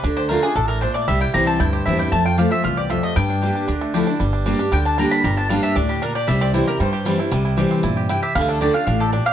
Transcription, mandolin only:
\new Staff \with { instrumentName = "Mandolin" } { \time 4/4 \key g \dorian \tempo 4 = 231 r8 c''8 bes'8 gis'8 a'8 bes'8 c''8 d''8 | e''8 g''8 bes''8 a''8 g''8 c''8 e''8 g''8 | a''8 g''8 f''8 e''8 f''8 d''8 e''8 ees''8 | g''2 r2 |
r2 g''8 a''8 bes''8 b''8 | bes''8 a''8 f''8 e''8 d''8 g'8 bes'8 d''8 | e''8 d''8 c''8 bes'8 c''2 | r2. g''8 e''8 |
f''8 a'8 d''8 f''8 f''8 a'8 d''8 f''8 | }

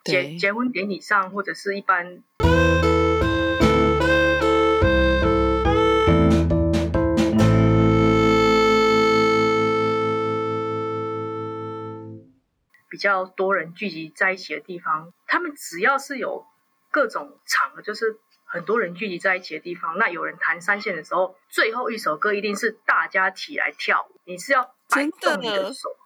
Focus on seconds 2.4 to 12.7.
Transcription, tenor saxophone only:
\new Staff \with { instrumentName = "Tenor saxophone" } { \time 12/8 \key a \minor \tempo 4. = 45 c''8 a'8 c''8 a'8 c''8 a'8 c''8 a'8 a'4 r4 | a'1. | }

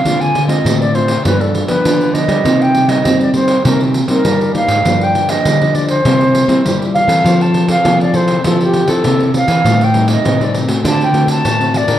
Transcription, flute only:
\new Staff \with { instrumentName = "Flute" } { \time 4/4 \key g \minor \tempo 4 = 100 f''16 aes''8 ees''8 d''16 c''8 b'16 a'8 b'8. ees''8~ | ees''16 g''8 ees''8 d''16 c''8 bes'16 r8 bes'8. f''8~ | f''16 g''8 ees''8. d''16 c''4. r16 f''8~ | f''16 a''8 f''8 d''16 c''8 a'16 g'8 a'8. f''8~ |
f''16 g''8 ees''8 d''16 r8 a''16 g''8 a''8. d''8 | }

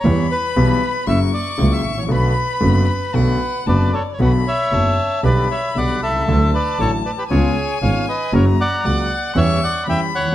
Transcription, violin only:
\new Staff \with { instrumentName = "Violin" } { \time 4/4 \key b \minor \tempo 4 = 116 b''2 cis'''2 | b''2 fis''4 a''8 d''8 | b''4 a''4 b''2 | a''2 gis''2 |
ais''4 fis''4 cis'''4 b''4 | }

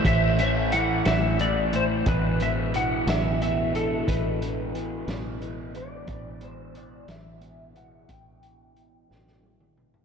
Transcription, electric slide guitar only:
\new Staff \with { instrumentName = "Electric slide guitar" } { \time 6/8 \key e \minor \tempo 4. = 60 e''8 e''8 fis''8 e''8 d''8 c''8 | b'8 e''8 fis''8 e''8 e''8 a'8 | b'2~ b'8 d''8 | d''8 c''8 d''8 e''4 fis''8 |
g''2 r4 | }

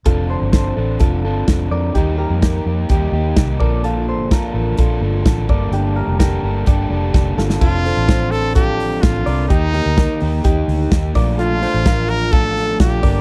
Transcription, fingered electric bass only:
\new Staff \with { instrumentName = "Fingered electric bass" } { \clef bass \time 4/4 \key f \mixolydian \tempo 4 = 127 f,,8. g,,8. a,,8 f,,8 g,,8 f,,8 f,8 | ees,8. f,8. f,8 ees,8 ees,8 c,8 bes,,8~ | bes,,8. g,,8. a,,8 bes,,8 g,,8 a,,8 g,,8 | g,,8. f,,8. g,,8 g,,8 f,,8 f,,8 g,,8 |
f,,8. a,,2~ a,,16 a,,8 c,8 | ees,8. d,8 r16 ees,8 ees,8 d,8 ees,8 bes,,8~ | bes,,8. a,,2~ a,,16 bes,,8 g,,8 | }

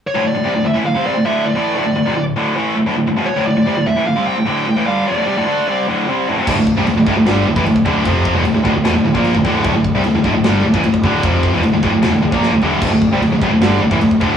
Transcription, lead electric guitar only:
\new Staff \with { instrumentName = "Lead electric guitar" } { \time 4/4 \key d \minor \tempo 4 = 151 cis''8 d''4 e''8 f''8 d''8 e''8 d''8~ | d''4. r2 r8 | cis''8 d''4 e''8 f''8 g''4. | f''8 d''2 r4. |
r1 | r1 | r1 | r1 |
r1 | }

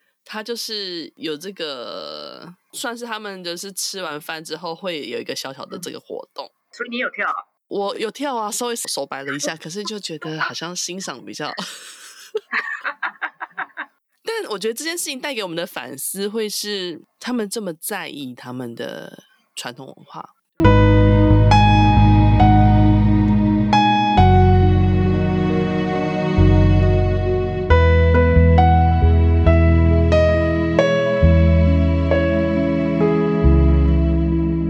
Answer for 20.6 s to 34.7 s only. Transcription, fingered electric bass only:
\new Staff \with { instrumentName = "Fingered electric bass" } { \clef bass \time 4/4 \key e \lydian \tempo 4 = 68 gis,,8. gis,,8. gis,,8 gis,,4. r8 | fis,,2~ fis,,8 fis,,4. | e,8. e,8. e,8 e,4. r8 | e,2~ e,8 cis,4. | }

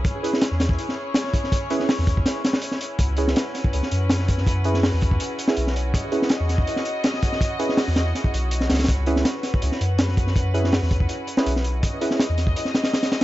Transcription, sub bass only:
\new Staff \with { instrumentName = "Sub bass" } { \clef bass \time 4/4 \key cis \minor \tempo 4 = 163 b,,16 r4 e,8. r2 | r4 r16 e,8. r2 | cis,4 r4 cis,16 r16 fis,4.~ | fis,4~ fis,16 e,8. r4 b,,4~ |
b,,16 r4 e,8. r2 | r4 r16 e,8. r8 b,,4 cis,8 | cis,4 r4 cis,16 r16 fis,4.~ | fis,4~ fis,16 e,8. r4 b,,4~ |
b,,16 r4 e,8. r2 | }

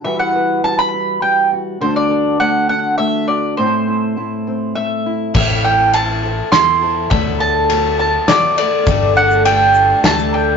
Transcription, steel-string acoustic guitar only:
\new Staff \with { instrumentName = "Steel-string acoustic guitar" } { \time 3/4 \key a \dorian \tempo 4 = 102 << { <g e' fis' b'>8 b'8 fis'8 e'4 fis'8 | <a d' fis' a'>8 a'8 fis'8 d'4 fis'8 | <a c' e'>8 e'8 e'8 c'4 e'8~ | e'2. |
r2. | r2. | } \\ { e4 g4 g4 | d4 a4 a4 | a,4 a4 a4 | r2. |
r2. | r2. | } >> }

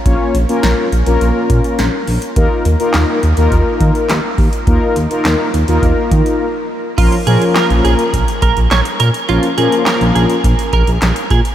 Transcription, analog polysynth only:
\new Staff \with { instrumentName = "Analog polysynth" } { \time 4/4 \key bes \minor \tempo 4 = 104 <bes des' f' des''>8 r16 <bes des' f' bes'>8. r16 <bes des' f' bes'>4~ <bes des' f' bes'>16 r4 | <bes ees' f' bes'>8 r16 <bes ees' f' bes'>8. r16 <bes ees' f' bes'>4~ <bes ees' f' bes'>16 r4 | <bes ees' f' bes'>8 r16 <bes ees' f' bes'>8. r16 <bes ees' f' bes'>4~ <bes ees' f' bes'>16 r4 | <f bes des' f' bes'>16 r16 <f bes des' f' bes'>4~ <f bes des' f' bes'>16 r2 r16 |
<f bes des' f' bes'>16 r16 <f bes des' f' bes'>4~ <f bes des' f' bes'>16 r2 r16 | }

